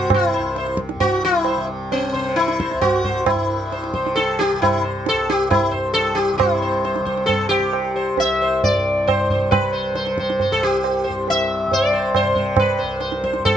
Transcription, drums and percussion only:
0.10 tabla na loud
0.10 tabla ge medium
0.56 tabla te medium
0.67 tabla te medium
0.77 tabla ke medium
0.89 tabla te medium
1.00 tabla tin medium
1.00 tabla ge medium
1.44 tabla na medium
1.92 tabla tin medium
2.36 tabla te medium
2.48 tabla te medium
2.60 tabla ke medium
2.71 tabla te medium
2.82 tabla na medium
2.82 tabla ge medium
3.05 tabla ge medium
3.26 tabla na loud
3.26 tabla ge loud
3.72 tabla te medium
3.84 tabla te medium
3.94 tabla ke medium
4.06 tabla te medium
4.17 tabla te medium
4.41 tabla te medium
4.63 tabla na medium
4.63 tabla ge medium
5.06 tabla te medium
5.30 tabla te medium
5.51 tabla na medium
5.51 tabla ge medium
5.96 tabla te medium
6.18 tabla te medium
6.40 tabla na loud
6.40 tabla ge loud
6.85 tabla te medium
6.96 tabla te medium
7.07 tabla ke medium
7.18 tabla te medium
7.29 tabla tin medium
7.29 tabla ge medium
7.51 tabla na medium
7.73 tabla na medium
8.18 tabla tin medium
8.64 tabla tin medium
8.64 tabla ge medium
9.08 tabla na medium
9.08 tabla ge medium
9.30 tabla ge medium
9.52 tabla na loud
9.52 tabla ge loud
9.96 tabla te medium
10.07 tabla te medium
10.18 tabla ke medium
10.30 tabla te medium
10.40 tabla tin medium
10.40 tabla ge medium
10.84 tabla na medium
11.28 tabla tin medium
11.71 tabla tin medium
11.71 tabla ge medium
12.15 tabla na medium
12.15 tabla ge medium
12.36 tabla ge soft
12.57 tabla na loud
12.57 tabla ge medium
13.01 tabla te medium
13.12 tabla te medium
13.24 tabla ke medium
13.34 tabla te medium
13.45 tabla tin medium
13.45 tabla ge medium

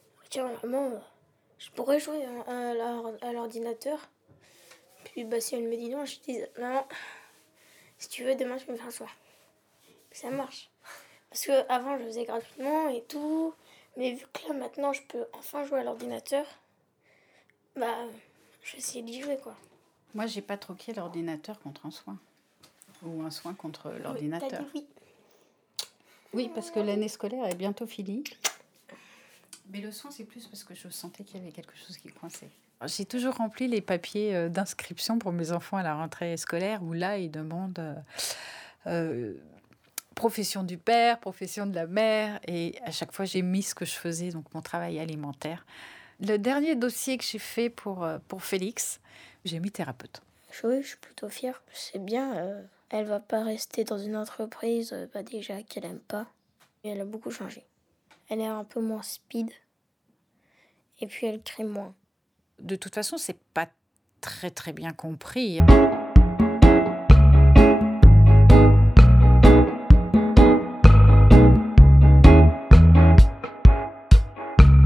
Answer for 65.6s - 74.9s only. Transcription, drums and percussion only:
65.69 kick medium
65.69 closed hi-hat medium
66.16 kick loud
66.16 low conga medium
66.40 high conga medium
66.62 kick medium
66.62 closed hi-hat medium
66.62 low conga medium
67.10 kick loud
67.10 cross-stick loud
67.10 high conga soft
67.57 kick medium
67.57 closed hi-hat medium
67.57 high conga medium
67.81 high conga soft
68.03 kick loud
68.03 low conga medium
68.50 kick medium
68.50 closed hi-hat medium
68.50 low conga medium
68.97 kick loud
68.97 cross-stick loud
68.97 high conga soft
69.44 kick medium
69.44 closed hi-hat medium
69.90 kick loud
69.90 low conga medium
70.14 high conga medium
70.37 kick loud
70.37 closed hi-hat medium
70.37 low conga medium
70.84 kick loud
70.84 cross-stick loud
70.84 high conga soft
71.31 kick medium
71.31 closed hi-hat medium
71.31 high conga medium
71.55 high conga medium
71.78 kick loud
72.24 kick medium
72.24 closed hi-hat medium
72.71 kick loud
72.71 cross-stick loud
73.18 kick loud
73.18 closed hi-hat medium
73.65 kick loud
74.11 kick medium
74.11 closed hi-hat medium
74.59 kick loud
74.59 cross-stick loud

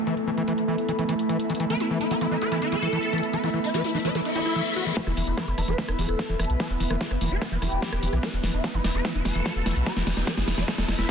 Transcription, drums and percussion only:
0.07 closed hi-hat medium
0.17 closed hi-hat medium
0.37 closed hi-hat medium
0.48 closed hi-hat medium
0.58 closed hi-hat medium
0.78 closed hi-hat medium
0.88 closed hi-hat medium
0.99 closed hi-hat medium
1.09 closed hi-hat medium
1.19 closed hi-hat medium
1.29 closed hi-hat soft
1.39 closed hi-hat medium
1.50 closed hi-hat soft
1.55 closed hi-hat medium
1.60 closed hi-hat medium
1.70 closed hi-hat medium
1.80 closed hi-hat soft
2.01 closed hi-hat soft
2.11 closed hi-hat medium
2.21 closed hi-hat medium
2.42 closed hi-hat soft
2.52 closed hi-hat medium
2.62 closed hi-hat medium
2.72 closed hi-hat medium
2.82 closed hi-hat medium
2.93 closed hi-hat soft
3.03 closed hi-hat medium
3.13 closed hi-hat soft
3.18 closed hi-hat medium
3.23 closed hi-hat medium
3.33 closed hi-hat medium
3.44 closed hi-hat soft
3.64 closed hi-hat soft
3.74 closed hi-hat medium
3.84 closed hi-hat soft
4.05 closed hi-hat soft
4.15 closed hi-hat medium
4.25 closed hi-hat soft
4.35 closed hi-hat medium
4.46 closed hi-hat soft
4.56 closed hi-hat soft
4.66 closed hi-hat soft
4.76 closed hi-hat soft
4.81 closed hi-hat medium
4.86 closed hi-hat medium
4.97 kick loud
4.97 snare soft
4.97 closed hi-hat medium
5.07 cross-stick soft
5.07 closed hi-hat medium
5.17 open hi-hat loud
5.27 closed hi-hat medium
5.37 kick loud
5.37 cross-stick medium
5.37 snare soft
5.37 closed hi-hat medium
5.48 closed hi-hat medium
5.58 cross-stick soft
5.58 open hi-hat loud
5.68 closed hi-hat medium
5.78 kick loud
5.78 snare medium
5.78 closed hi-hat medium
5.88 cross-stick medium
5.88 closed hi-hat medium
5.99 open hi-hat loud
6.09 cross-stick soft
6.09 closed hi-hat medium
6.19 kick loud
6.19 snare medium
6.19 closed hi-hat soft
6.29 closed hi-hat medium
6.39 cross-stick medium
6.39 open hi-hat loud
6.45 closed hi-hat medium
6.50 closed hi-hat medium
6.60 kick loud
6.60 cross-stick soft
6.60 snare medium
6.60 closed hi-hat medium
6.70 closed hi-hat medium
6.80 open hi-hat loud
6.90 cross-stick medium
6.90 closed hi-hat medium
7.01 kick loud
7.01 snare medium
7.01 closed hi-hat medium
7.11 cross-stick soft
7.11 closed hi-hat medium
7.21 open hi-hat loud
7.31 closed hi-hat medium
7.42 kick loud
7.42 cross-stick medium
7.42 snare medium
7.42 closed hi-hat medium
7.52 closed hi-hat medium
7.62 cross-stick soft
7.62 open hi-hat loud
7.72 closed hi-hat medium
7.82 kick loud
7.82 snare medium
7.82 closed hi-hat soft
7.93 cross-stick medium
7.93 closed hi-hat medium
8.03 open hi-hat loud
8.08 closed hi-hat medium
8.13 cross-stick soft
8.13 closed hi-hat medium
8.23 kick loud
8.23 snare medium
8.23 closed hi-hat medium
8.33 closed hi-hat medium
8.44 snare medium
8.44 open hi-hat loud
8.54 closed hi-hat medium
8.64 kick loud
8.64 snare medium
8.64 closed hi-hat medium
8.74 closed hi-hat medium
8.84 snare medium
8.84 open hi-hat loud
8.95 closed hi-hat medium
9.05 kick loud
9.05 snare medium
9.05 closed hi-hat medium
9.15 closed hi-hat medium
9.25 snare medium
9.25 open hi-hat loud
9.35 closed hi-hat medium
9.46 kick loud
9.46 snare medium
9.46 closed hi-hat soft
9.56 closed hi-hat medium
9.66 snare medium
9.66 open hi-hat loud
9.71 closed hi-hat medium
9.76 closed hi-hat medium
9.86 kick loud
9.86 snare medium
9.86 closed hi-hat medium
9.97 snare medium
9.97 closed hi-hat medium
10.07 snare loud
10.07 open hi-hat loud
10.17 snare medium
10.17 closed hi-hat medium
10.27 kick loud
10.27 snare medium
10.27 closed hi-hat medium
10.37 snare medium
10.37 closed hi-hat medium
10.48 snare loud
10.48 open hi-hat loud
10.58 snare medium
10.58 closed hi-hat medium
10.68 kick loud
10.68 snare loud
10.68 closed hi-hat medium
10.78 snare medium
10.78 closed hi-hat medium
10.88 snare loud
10.88 open hi-hat loud
10.99 snare loud

